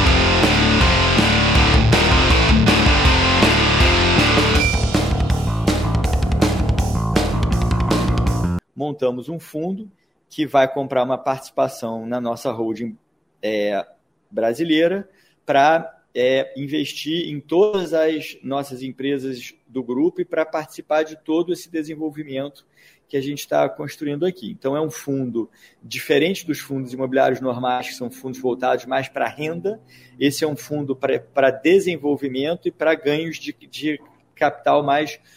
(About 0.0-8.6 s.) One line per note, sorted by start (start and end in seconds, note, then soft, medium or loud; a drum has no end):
0.05 0.41 F1 medium
0.05 0.43 F2 medium
0.05 0.43 C3 loud
0.05 0.43 F3 loud
0.05 kick loud
0.05 china medium
0.42 0.78 D1 medium
0.42 0.80 D2 medium
0.42 0.81 A2 loud
0.42 0.81 D3 loud
0.42 snare loud
0.42 china medium
0.80 1.15 F1 medium
0.80 1.17 F2 medium
0.80 1.17 C3 loud
0.80 1.18 F3 medium
0.80 kick loud
0.80 china medium
1.17 1.52 D1 loud
1.17 1.54 D2 medium
1.17 1.54 A2 loud
1.17 1.54 D3 loud
1.17 snare loud
1.17 china medium
1.55 1.73 D1 medium
1.55 1.72 D2 medium
1.55 1.72 A2 loud
1.55 1.74 D3 loud
1.55 kick loud
1.55 china medium
1.73 1.91 D1 medium
1.73 1.89 D2 medium
1.73 1.89 A2 medium
1.73 kick loud
1.91 2.09 D#1 loud
1.91 2.11 D#2 loud
1.91 2.11 A#2 loud
1.91 2.11 D#3 loud
1.91 snare loud
1.91 china medium
2.11 2.29 F1 loud
2.11 2.29 F2 loud
2.11 2.30 C3 loud
2.11 2.30 F3 loud
2.11 kick medium
2.30 2.47 A1 loud
2.30 2.48 A2 medium
2.30 2.48 E3 loud
2.30 2.48 A3 loud
2.30 kick loud
2.30 china medium
2.49 2.66 D1 medium
2.49 2.64 D2 medium
2.49 2.64 A2 medium
2.49 kick loud
2.67 2.84 D1 loud
2.67 2.85 D2 medium
2.67 2.86 A2 loud
2.67 2.86 D3 loud
2.67 snare loud
2.67 china medium
2.86 3.03 G1 loud
2.86 3.05 G2 loud
2.86 3.05 D3 loud
2.86 3.05 G3 medium
2.86 kick loud
3.05 3.39 F1 loud
3.05 3.42 F2 loud
3.05 3.42 C3 medium
3.05 3.42 F3 loud
3.05 kick loud
3.05 china medium
3.42 3.77 D1 loud
3.42 3.79 D2 medium
3.42 3.79 A2 loud
3.42 3.79 D3 loud
3.42 snare loud
3.42 china medium
3.80 4.14 F1 medium
3.80 4.17 F2 medium
3.80 4.17 C3 loud
3.80 4.17 F3 loud
3.80 kick loud
3.80 china medium
4.16 4.54 D1 medium
4.16 4.54 D2 loud
4.16 4.54 A2 loud
4.16 4.54 D3 medium
4.16 snare medium
4.37 snare medium
4.55 4.71 D1 medium
4.55 kick loud
4.55 crash loud
4.65 kick medium
4.73 4.89 D1 medium
4.73 kick medium
4.83 kick medium
4.92 5.08 D1 medium
4.92 snare loud
4.92 open hi-hat medium
5.10 5.26 D1 medium
5.10 kick medium
5.20 kick medium
5.30 5.45 D1 medium
5.30 kick loud
5.30 open hi-hat medium
5.47 5.63 A1 medium
5.65 5.81 D1 medium
5.65 snare medium
5.65 open hi-hat medium
5.84 6.00 A1 medium
5.95 kick medium
6.04 6.20 D1 medium
6.04 kick medium
6.04 open hi-hat medium
6.13 kick medium
6.22 6.38 D1 medium
6.22 kick medium
6.32 kick medium
6.40 6.56 D1 medium
6.40 snare loud
6.40 open hi-hat medium
6.59 6.75 D1 medium
6.59 kick medium
6.69 kick medium
6.78 6.94 D1 medium
6.78 kick loud
6.78 open hi-hat medium
6.95 7.12 A1 medium
7.14 7.31 D1 medium
7.14 snare loud
7.14 open hi-hat medium
7.33 7.50 A1 medium
7.43 kick medium
7.52 7.68 A#1 loud
7.52 kick loud
7.52 open hi-hat medium
7.62 kick medium
7.71 7.87 A#1 medium
7.71 kick loud
7.80 kick medium
7.88 8.05 A#1 medium
7.88 snare loud
7.88 open hi-hat medium
8.07 8.24 A#1 medium
8.07 kick medium
8.18 kick medium
8.26 8.43 A#1 medium
8.26 kick loud
8.26 open hi-hat medium
8.44 8.59 F2 medium